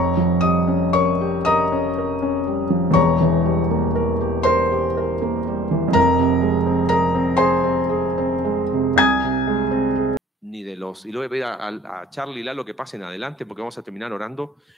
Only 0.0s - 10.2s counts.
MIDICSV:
0, 0, Header, 1, 2, 480
1, 0, Start_track
1, 0, Key_signature, -4, "minor"
1, 0, Tempo, 1041667
1, 911, Tempo, 996678
1, 1383, Time_signature, 6, 3, 24, 8
1, 2831, Tempo, 969305
1, 3791, Tempo, 1079137
1, 4271, Tempo, 967742
1, 4862, End_track
2, 0, Start_track
2, 0, Title_t, "Felt piano"
2, 0, Program_c, 0, 0
2, 0, Note_on_c, 0, 29, 57
2, 0, Note_on_c, 0, 41, 66
2, 0, Note_on_c, 0, 73, 62
2, 0, Note_on_c, 0, 82, 69
2, 0, Note_on_c, 0, 85, 84
2, 51, Control_c, 0, 64, 127
2, 80, Note_on_c, 0, 53, 47
2, 177, Note_off_c, 0, 82, 0
2, 178, Note_off_c, 0, 73, 0
2, 188, Note_on_c, 0, 87, 87
2, 193, Note_off_c, 0, 85, 0
2, 193, Note_on_c, 0, 75, 69
2, 195, Note_on_c, 0, 55, 48
2, 273, Note_off_c, 0, 53, 0
2, 312, Note_on_c, 0, 61, 52
2, 391, Note_off_c, 0, 55, 0
2, 421, Note_off_c, 0, 75, 0
2, 430, Note_on_c, 0, 85, 90
2, 432, Note_on_c, 0, 73, 66
2, 435, Note_on_c, 0, 70, 51
2, 436, Note_off_c, 0, 87, 0
2, 509, Note_off_c, 0, 61, 0
2, 558, Note_on_c, 0, 67, 55
2, 629, Note_off_c, 0, 70, 0
2, 657, Note_off_c, 0, 73, 0
2, 667, Note_on_c, 0, 87, 102
2, 673, Note_off_c, 0, 85, 0
2, 673, Note_on_c, 0, 75, 76
2, 674, Note_on_c, 0, 82, 82
2, 679, Note_on_c, 0, 70, 54
2, 748, Note_off_c, 0, 67, 0
2, 793, Note_on_c, 0, 61, 58
2, 865, Note_off_c, 0, 70, 0
2, 914, Note_on_c, 0, 70, 46
2, 982, Note_off_c, 0, 61, 0
2, 1029, Note_on_c, 0, 61, 55
2, 1103, Note_off_c, 0, 70, 0
2, 1148, Note_on_c, 0, 55, 51
2, 1218, Note_off_c, 0, 61, 0
2, 1261, Note_on_c, 0, 53, 48
2, 1336, Note_off_c, 0, 55, 0
2, 1359, Note_on_c, 0, 40, 67
2, 1361, Note_off_c, 0, 75, 0
2, 1362, Note_off_c, 0, 82, 0
2, 1365, Note_off_c, 0, 29, 0
2, 1367, Note_off_c, 0, 41, 0
2, 1372, Note_on_c, 0, 85, 93
2, 1376, Note_on_c, 0, 28, 63
2, 1377, Note_on_c, 0, 73, 69
2, 1377, Note_on_c, 0, 82, 70
2, 1378, Note_off_c, 0, 87, 0
2, 1381, Note_off_c, 0, 53, 0
2, 1391, Control_c, 0, 64, 0
2, 1470, Control_c, 0, 64, 127
2, 1503, Note_on_c, 0, 52, 50
2, 1622, Note_on_c, 0, 55, 52
2, 1696, Note_off_c, 0, 52, 0
2, 1742, Note_on_c, 0, 58, 53
2, 1816, Note_off_c, 0, 55, 0
2, 1863, Note_on_c, 0, 70, 55
2, 1937, Note_off_c, 0, 58, 0
2, 1984, Note_on_c, 0, 67, 57
2, 2059, Note_off_c, 0, 70, 0
2, 2086, Note_off_c, 0, 73, 0
2, 2086, Note_off_c, 0, 82, 0
2, 2094, Note_on_c, 0, 84, 109
2, 2100, Note_on_c, 0, 72, 81
2, 2103, Note_off_c, 0, 85, 0
2, 2104, Note_on_c, 0, 70, 70
2, 2181, Note_off_c, 0, 67, 0
2, 2231, Note_on_c, 0, 67, 58
2, 2302, Note_off_c, 0, 70, 0
2, 2354, Note_on_c, 0, 70, 56
2, 2426, Note_off_c, 0, 67, 0
2, 2472, Note_on_c, 0, 58, 60
2, 2548, Note_off_c, 0, 70, 0
2, 2594, Note_on_c, 0, 55, 57
2, 2665, Note_off_c, 0, 58, 0
2, 2709, Note_on_c, 0, 52, 57
2, 2784, Note_off_c, 0, 55, 0
2, 2792, Note_on_c, 0, 41, 70
2, 2799, Note_off_c, 0, 40, 0
2, 2807, Note_off_c, 0, 72, 0
2, 2808, Note_off_c, 0, 28, 0
2, 2816, Note_on_c, 0, 82, 108
2, 2821, Note_on_c, 0, 29, 66
2, 2823, Note_off_c, 0, 84, 0
2, 2823, Note_on_c, 0, 70, 83
2, 2828, Note_off_c, 0, 52, 0
2, 2840, Control_c, 0, 64, 0
2, 2927, Control_c, 0, 64, 127
2, 2941, Note_on_c, 0, 48, 56
2, 3055, Note_on_c, 0, 56, 59
2, 3133, Note_off_c, 0, 48, 0
2, 3178, Note_on_c, 0, 60, 59
2, 3249, Note_off_c, 0, 56, 0
2, 3279, Note_off_c, 0, 70, 0
2, 3281, Note_off_c, 0, 82, 0
2, 3289, Note_on_c, 0, 82, 102
2, 3295, Note_on_c, 0, 70, 70
2, 3298, Note_on_c, 0, 68, 62
2, 3370, Note_off_c, 0, 60, 0
2, 3418, Note_on_c, 0, 60, 65
2, 3491, Note_off_c, 0, 68, 0
2, 3520, Note_off_c, 0, 70, 0
2, 3526, Note_on_c, 0, 84, 102
2, 3530, Note_on_c, 0, 80, 79
2, 3531, Note_on_c, 0, 72, 75
2, 3534, Note_off_c, 0, 82, 0
2, 3536, Note_on_c, 0, 68, 66
2, 3612, Note_off_c, 0, 60, 0
2, 3660, Note_on_c, 0, 60, 63
2, 3736, Note_off_c, 0, 68, 0
2, 3786, Note_on_c, 0, 68, 57
2, 3860, Note_off_c, 0, 60, 0
2, 3913, Note_on_c, 0, 60, 62
2, 3981, Note_off_c, 0, 68, 0
2, 4033, Note_on_c, 0, 56, 58
2, 4108, Note_off_c, 0, 60, 0
2, 4160, Note_on_c, 0, 48, 55
2, 4226, Note_off_c, 0, 56, 0
2, 4235, Note_off_c, 0, 41, 0
2, 4249, Note_off_c, 0, 29, 0
2, 4249, Note_off_c, 0, 72, 0
2, 4249, Note_off_c, 0, 80, 0
2, 4261, Note_on_c, 0, 36, 71
2, 4265, Note_off_c, 0, 84, 0
2, 4269, Note_on_c, 0, 92, 123
2, 4273, Note_on_c, 0, 87, 93
2, 4274, Note_off_c, 0, 48, 0
2, 4274, Note_on_c, 0, 80, 91
2, 4279, Control_c, 0, 64, 0
2, 4368, Control_c, 0, 64, 127
2, 4397, Note_on_c, 0, 48, 59
2, 4515, Note_on_c, 0, 56, 58
2, 4587, Note_off_c, 0, 48, 0
2, 4633, Note_on_c, 0, 60, 63
2, 4705, Note_off_c, 0, 56, 0
2, 4753, Note_on_c, 0, 68, 57
2, 4823, Note_off_c, 0, 60, 0
2, 4862, Note_off_c, 0, 36, 0
2, 4862, Note_off_c, 0, 68, 0
2, 4862, Note_off_c, 0, 80, 0
2, 4862, Note_off_c, 0, 87, 0
2, 4862, Note_off_c, 0, 92, 0
2, 4862, End_track
0, 0, End_of_file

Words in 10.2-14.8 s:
ni de los, y lo voy a pedir a, Charlie y Lalo que pasen adelante porque vamos a terminar orando,